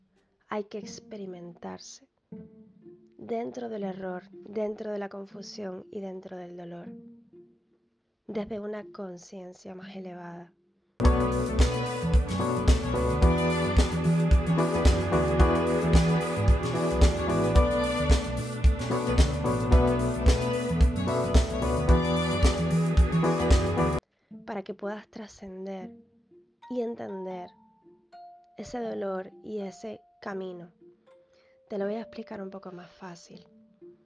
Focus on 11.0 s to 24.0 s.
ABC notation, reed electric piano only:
X:1
M:4/4
L:1/8
Q:"Swing 16ths" 1/4=111
K:Bdor
V:1 name="Reed electric piano"
[B,,B,DAc]3 z2 [B,,B,DAc] z [B,,B,DAc] | [E,B,FGd]3 z2 [E,B,FGd] z [E,B,FGd] | [E,B,FGd]3 z2 [E,B,FGd] z [E,B,FGd] | [B,,B,DAd]3 z2 [B,,B,DAc] z [B,,B,DAc] |
[B,,B,DAe]3 z2 [B,,B,DAe] z [B,,B,DAc] | [E,B,FGd]3 z2 [E,B,FGd] z [E,B,FGd] |]